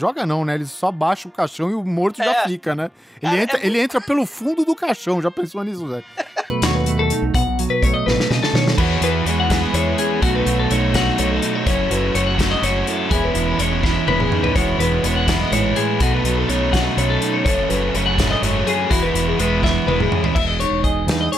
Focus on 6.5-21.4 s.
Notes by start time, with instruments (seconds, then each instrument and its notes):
Already playing: clean electric guitar B2 F#3 A3 B4
6.62 fingered electric bass D#2, clean electric guitar F#4 C#5, snare, closed hi-hat
6.75 clean electric guitar B4
6.86 clean electric guitar A3, closed hi-hat
6.99 clean electric guitar A4
7.10 clean electric guitar D#4, closed hi-hat
7.22 fingered electric bass B1
7.34 fingered electric bass B1, clean electric guitar B2 F#5, kick, closed hi-hat
7.47 fingered electric bass B1
7.59 clean electric guitar F#3, closed hi-hat
7.70 clean electric guitar B4
7.83 fingered electric bass B1, clean electric guitar A3 C#5, kick, closed hi-hat
7.94 clean electric guitar D#5
8.06 fingered electric bass A1, clean electric guitar B2 B4, snare
8.20 snare
8.30 fingered electric bass B2, clean electric guitar C#3 D#5, snare
8.43 clean electric guitar A4, snare
8.53 fingered electric bass B2, clean electric guitar D#3 C#5, snare
8.68 clean electric guitar A4, snare
8.78 fingered electric bass E2, clean electric guitar E2 F#4 C#5, overdriven electric guitar E3 B3 E4 G#4, kick, crash
9.01 fingered electric bass E2, clean electric guitar E3 B4, overdriven electric guitar E4 G#4, closed hi-hat
9.06 overdriven electric guitar B3
9.25 fingered electric bass E2, overdriven electric guitar E3 B3 E4 G#4, clean electric guitar G#3 C#5, closed hi-hat
9.40 clean electric guitar F#5
9.50 clean electric guitar E3, overdriven electric guitar E3 B3 E4 G#4, kick, snare, closed hi-hat
9.63 clean electric guitar D#5
9.74 fingered electric bass E2, overdriven electric guitar E3 B3 E4 G#4, clean electric guitar G#3 C#5, closed hi-hat
9.98 clean electric guitar C#4 G#4, closed hi-hat
10.22 fingered electric bass B1, overdriven electric guitar B2 F#3 A3 D#4 F#4, clean electric guitar B2 F#3 A3 D#4 F#4, kick, closed hi-hat
10.35 clean electric guitar B4
10.45 fingered electric bass B1, clean electric guitar F#3, overdriven electric guitar A3 D#4 F#4, closed hi-hat
10.59 clean electric guitar A4
10.70 fingered electric bass B1, overdriven electric guitar F#3 A3 D#4 F#4, clean electric guitar A3 C#5, closed hi-hat
10.94 overdriven electric guitar B2 F#3 A3 D#4 F#4, clean electric guitar F#3 F#5, kick, snare, closed hi-hat
11.17 fingered electric bass B1, overdriven electric guitar F#3 A3 D#4 F#4, clean electric guitar A3 C#5, closed hi-hat
11.31 clean electric guitar A4
11.42 clean electric guitar D#4, closed hi-hat
11.55 clean electric guitar C#5
11.65 fingered electric bass F#1, clean electric guitar F#2 F#3 E4 C#5, overdriven electric guitar F#3 A3 C#4 F#4, kick, closed hi-hat
11.90 fingered electric bass F#1, clean electric guitar F#3 B4, overdriven electric guitar A3 C#4 F#4, closed hi-hat
12.14 fingered electric bass F#1, overdriven electric guitar F#3 A3 C#4 F#4, clean electric guitar C#5, closed hi-hat
12.27 clean electric guitar F#5
12.38 clean electric guitar F#3, overdriven electric guitar F#3 A3 C#4 F#4, kick, snare, closed hi-hat
12.51 clean electric guitar D#5
12.62 fingered electric bass F#1, overdriven electric guitar F#3 A3 C#4 F#4, clean electric guitar C#5, closed hi-hat
12.87 clean electric guitar E4 A4, closed hi-hat
13.10 fingered electric bass E1, clean electric guitar E2 E3 B3 G#4, overdriven electric guitar E3 G#3 C#4 E4, kick, closed hi-hat
13.14 clean electric guitar E4
13.24 clean electric guitar B4
13.34 fingered electric bass E1, clean electric guitar E3, overdriven electric guitar G#3 C#4 E4, closed hi-hat
13.48 clean electric guitar A4
13.58 fingered electric bass E1, overdriven electric guitar E3 G#3 C#4, clean electric guitar G#3 C#5, closed hi-hat
13.62 overdriven electric guitar E4
13.72 clean electric guitar B3
13.83 clean electric guitar E3 E5, overdriven electric guitar E3 G#3 C#4 E4, kick, snare
14.07 fingered electric bass E1, overdriven electric guitar E3 G#3 C#4 E4, clean electric guitar B3 B4, high tom
14.20 clean electric guitar G#4, mid tom
14.31 clean electric guitar D#4, mid tom
14.44 clean electric guitar B4, floor tom
14.55 fingered electric bass E1, clean electric guitar E2 E3 G#3 C#4 F#4 C#5, overdriven electric guitar E3 G#3 B3 E4, kick, closed hi-hat
14.78 fingered electric bass E1, clean electric guitar E3 B4, overdriven electric guitar B3 E4, closed hi-hat
14.83 overdriven electric guitar G#3
15.03 fingered electric bass E1, overdriven electric guitar E3 G#3 B3 E4, clean electric guitar G#3 C#5, closed hi-hat
15.16 clean electric guitar F#5
15.27 clean electric guitar F#2, overdriven electric guitar E3 G#3 B3 E4, kick, snare, closed hi-hat
15.40 clean electric guitar D#5
15.51 fingered electric bass A1, clean electric guitar G#2 C#5, overdriven electric guitar E3 G#3 B3 E4, closed hi-hat
15.76 clean electric guitar A2 G#4, closed hi-hat
16.00 fingered electric bass B1, overdriven electric guitar B2 F#3 A3 D#4, clean electric guitar B2 F#4 A4, kick, closed hi-hat
16.14 clean electric guitar B4
16.23 fingered electric bass B1, clean electric guitar F#3, overdriven electric guitar A3 D#4, closed hi-hat
16.28 overdriven electric guitar F#3
16.38 clean electric guitar A4
16.48 fingered electric bass B1, overdriven electric guitar B2 F#3 A3 D#4, clean electric guitar C#4 C#5, closed hi-hat
16.72 overdriven electric guitar B2 F#3 A3 D#4, clean electric guitar F#3 F#5, kick, snare, closed hi-hat
16.96 fingered electric bass B1, overdriven electric guitar B2 F#3 A3 D#4, clean electric guitar C#4 C#5, closed hi-hat
17.10 clean electric guitar A4
17.22 clean electric guitar D#4, closed hi-hat
17.33 clean electric guitar C#5
17.45 fingered electric bass F#1, clean electric guitar F#2 A4 C#5, overdriven electric guitar F#2 C#3 F#3 A3 C#4, kick, closed hi-hat
17.69 fingered electric bass F#1, clean electric guitar F#3 B4, overdriven electric guitar A3 C#4, closed hi-hat
17.73 overdriven electric guitar F#3
17.94 fingered electric bass F#1, overdriven electric guitar C#3 F#3 A3 C#4, clean electric guitar C#5, closed hi-hat
18.06 clean electric guitar F#5
18.17 clean electric guitar A2, overdriven electric guitar F#3 A3 C#4, kick, snare, closed hi-hat
18.22 overdriven electric guitar F#2 C#3
18.31 clean electric guitar D#5
18.42 fingered electric bass F#1, clean electric guitar G#2 C#5, overdriven electric guitar C#3 F#3 A3, closed hi-hat
18.46 overdriven electric guitar C#4
18.66 clean electric guitar F#2 G#4, closed hi-hat
18.90 fingered electric bass E1, clean electric guitar E2 E4 F#4, overdriven electric guitar E3 G#3 B3 E4, kick, closed hi-hat
19.02 clean electric guitar F#4 B4
19.14 fingered electric bass E1, clean electric guitar E3, overdriven electric guitar G#3 B3 E4, closed hi-hat
19.28 clean electric guitar G#4
19.38 fingered electric bass E1, overdriven electric guitar E3 G#3 B3 E4, clean electric guitar G#3 B4, closed hi-hat
19.63 clean electric guitar E3 E5, overdriven electric guitar E3 G#3 B3 E4, kick, snare
19.86 fingered electric bass E1, overdriven electric guitar E3 G#3 B3 E4, clean electric guitar G#3 B4, high tom
20.00 clean electric guitar G#4, mid tom
20.12 clean electric guitar C#4, mid tom
20.24 clean electric guitar B4, floor tom
20.35 fingered electric bass E1, clean electric guitar E2 E5, kick, crash
20.48 clean electric guitar D#5
20.60 clean electric guitar D#4 C#5, closed hi-hat
20.71 fingered electric bass E1
20.84 clean electric guitar G#4 D#5, kick, closed hi-hat
21.07 fingered electric bass E2, clean electric guitar D#4 B4, snare, closed hi-hat
21.21 clean electric guitar D#5
21.32 clean electric guitar G#4 C#5, closed hi-hat